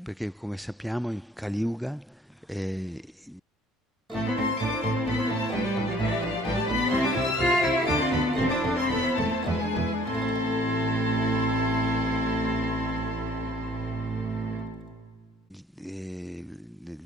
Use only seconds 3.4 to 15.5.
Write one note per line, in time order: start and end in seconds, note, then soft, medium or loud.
4.10 5.47 A3 soft
4.10 5.48 E4 soft
4.10 5.49 E5 medium
4.10 4.25 A5 medium
4.14 4.23 A1 medium
4.14 4.22 A2 medium
4.14 4.35 A2 medium
4.14 4.25 A3 loud
4.14 4.26 C4 medium
4.14 4.25 A4 medium
4.27 4.31 B3 medium
4.27 4.38 E4 medium
4.27 4.38 C5 medium
4.27 4.31 B5 medium
4.37 4.46 A1 medium
4.37 4.46 A2 medium
4.37 4.59 A2 medium
4.37 4.45 C4 medium
4.37 4.50 C4 medium
4.37 4.50 A4 medium
4.37 4.61 C6 loud
4.50 4.61 E4 medium
4.50 4.61 C5 medium
4.60 4.69 A1 medium
4.60 4.69 A2 medium
4.60 4.82 A2 medium
4.60 4.72 C4 medium
4.60 4.83 D4 medium
4.60 4.72 A4 medium
4.60 4.84 D6 loud
4.71 4.84 E4 medium
4.71 4.83 C5 medium
4.83 4.93 A1 medium
4.83 4.92 A2 medium
4.83 5.05 A2 medium
4.83 5.08 C4 medium
4.83 4.96 C4 medium
4.83 4.95 A4 medium
4.83 4.91 C6 medium
4.94 5.07 E4 medium
4.94 5.07 C5 medium
5.06 5.15 A1 medium
5.06 5.14 A2 medium
5.06 5.28 A2 medium
5.06 5.33 B3 medium
5.06 5.18 C4 medium
5.06 5.17 A4 medium
5.06 5.30 B5 loud
5.17 5.31 E4 medium
5.17 5.30 C5 medium
5.28 5.39 A1 medium
5.28 5.38 A2 medium
5.28 5.51 A2 medium
5.28 5.55 A3 medium
5.28 5.42 C4 medium
5.28 5.41 A4 medium
5.28 5.53 A5 loud
5.38 5.51 C5 medium
5.42 5.54 E4 medium
5.49 5.61 A2 medium
5.49 6.86 B3 medium
5.49 5.64 D4 medium
5.49 6.86 G4 medium
5.49 5.62 B4 medium
5.49 6.87 D5 medium
5.49 5.87 G5 medium
5.53 5.61 A1 medium
5.53 5.74 A2 medium
5.53 5.88 G3 loud
5.63 5.76 G4 medium
5.63 5.75 D5 medium
5.74 5.85 A1 medium
5.74 5.84 A2 medium
5.74 5.98 A2 medium
5.74 5.88 D4 medium
5.74 5.87 B4 medium
5.86 5.99 F3 medium
5.86 6.00 G4 medium
5.86 5.98 D5 medium
5.86 5.93 F5 medium
5.96 6.08 A1 medium
5.96 6.07 A2 medium
5.96 6.25 E3 medium
5.96 6.10 D4 medium
5.96 6.08 B4 medium
5.96 6.22 E5 loud
6.00 6.21 A2 medium
6.07 6.22 G4 medium
6.07 6.21 D5 medium
6.20 6.31 A1 medium
6.20 6.30 A2 medium
6.20 6.44 A2 medium
6.20 6.48 F3 medium
6.20 6.33 D4 medium
6.20 6.33 B4 medium
6.20 6.45 F5 loud
6.31 6.45 G4 medium
6.31 6.44 D5 medium
6.43 6.54 A1 medium
6.43 6.53 A2 medium
6.43 6.66 A2 medium
6.43 6.59 G3 medium
6.43 6.56 D4 medium
6.43 6.55 B4 medium
6.43 6.56 G5 loud
6.53 6.68 G4 medium
6.53 6.67 D5 medium
6.53 6.68 A5 loud
6.57 6.69 A3 medium
6.66 6.77 A1 medium
6.66 6.77 A2 medium
6.66 6.90 A2 medium
6.66 6.80 D4 medium
6.66 6.79 B4 medium
6.66 6.91 B5 loud
6.70 6.95 B3 loud
6.78 6.91 G4 medium
6.78 6.91 D5 medium
6.87 7.82 C4 medium
6.87 7.83 G4 medium
6.87 7.01 C5 medium
6.87 7.84 E5 medium
6.87 7.03 C6 loud
6.91 7.00 C2 medium
6.91 7.12 C3 medium
6.91 7.00 C3 medium
6.91 7.06 C4 loud
6.91 7.02 E4 medium
7.00 7.15 G4 medium
7.00 7.13 E5 medium
7.00 7.15 D6 loud
7.04 7.14 D4 medium
7.12 7.24 C2 medium
7.12 7.36 C3 medium
7.12 7.23 C3 medium
7.12 7.23 E4 medium
7.12 7.27 E4 medium
7.12 7.26 C5 medium
7.12 7.38 E6 loud
7.26 7.39 G4 medium
7.26 7.38 E5 medium
7.38 7.47 C2 medium
7.38 7.60 C3 medium
7.38 7.47 C3 medium
7.38 7.50 E4 medium
7.38 7.65 F4 loud
7.38 7.49 C5 medium
7.38 7.62 F6 loud
7.50 7.63 G4 medium
7.50 7.63 E5 medium
7.62 7.71 C2 medium
7.62 7.71 C3 medium
7.62 7.85 C3 medium
7.62 7.87 E4 loud
7.62 7.75 E4 medium
7.62 7.75 C5 medium
7.62 7.71 E6 loud
7.75 7.88 G4 medium
7.75 7.87 E5 medium
7.82 8.32 A3 medium
7.82 8.34 F4 medium
7.82 8.35 F5 medium
7.87 7.96 D2 medium
7.87 8.10 D3 medium
7.87 7.96 D3 medium
7.87 7.98 D4 medium
7.87 7.99 D4 medium
7.87 7.99 A4 medium
7.87 7.99 D6 loud
7.99 8.13 C4 medium
7.99 8.13 F4 medium
7.99 8.12 D5 medium
7.99 8.13 C6 loud
8.12 8.21 D2 medium
8.12 8.35 D3 medium
8.12 8.21 D3 medium
8.12 8.36 B3 loud
8.12 8.25 D4 medium
8.12 8.25 A4 medium
8.12 8.21 B5 loud
8.24 8.38 F4 medium
8.24 8.37 D5 medium
8.34 9.41 A3 medium
8.34 8.49 C4 loud
8.34 8.50 C4 medium
8.34 9.42 E4 medium
8.34 9.43 C5 medium
8.34 8.42 C6 loud
8.38 8.46 E1 loud
8.38 8.61 E2 medium
8.38 8.46 E2 medium
8.38 8.50 A4 medium
8.50 8.78 D4 medium
8.50 8.63 E4 medium
8.50 8.64 C5 medium
8.50 8.58 D6 loud
8.63 8.72 E1 medium
8.63 8.72 E2 medium
8.63 8.88 E2 medium
8.63 8.77 C4 medium
8.63 8.77 A4 medium
8.76 8.91 C4 medium
8.76 8.90 E4 medium
8.76 8.90 C5 medium
8.76 8.91 C6 loud
8.89 8.99 E1 medium
8.89 8.99 E2 medium
8.89 9.16 E2 medium
8.89 9.19 B3 medium
8.89 9.03 C4 medium
8.89 9.03 A4 medium
8.89 9.17 B5 loud
9.02 9.18 E4 medium
9.02 9.17 C5 medium
9.16 9.27 E1 medium
9.16 9.26 E2 medium
9.16 9.44 E2 medium
9.16 9.45 A3 medium
9.16 9.32 C4 medium
9.16 9.32 A4 medium
9.16 9.45 A5 loud
9.31 9.45 E4 medium
9.31 9.46 C5 medium
9.43 9.55 E2 medium
9.43 10.06 G#3 medium
9.43 10.03 B3 medium
9.43 10.04 E4 medium
9.43 9.60 E4 medium
9.43 9.60 B4 medium
9.43 10.05 D5 medium
9.43 10.05 G#5 loud
9.47 9.55 E1 medium
9.47 9.74 E2 medium
9.61 9.77 D4 medium
9.61 9.76 G#4 medium
9.75 9.85 E1 medium
9.75 9.84 E2 medium
9.75 10.04 E2 medium
9.75 9.92 E4 medium
9.75 9.91 B4 medium
9.91 10.07 D4 medium
9.91 10.07 G#4 medium
10.06 14.56 A1 medium
10.06 14.55 A2 medium
10.06 14.59 A2 medium
10.06 14.56 C4 medium
10.06 14.56 E4 medium
10.06 14.55 A4 medium
10.06 14.55 C6 medium
10.15 14.66 A3 medium
10.22 14.73 C4 medium
10.29 14.80 E4 medium
10.36 14.87 E5 medium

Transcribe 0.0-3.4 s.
perché come sappiamo in Kali Yuga eh,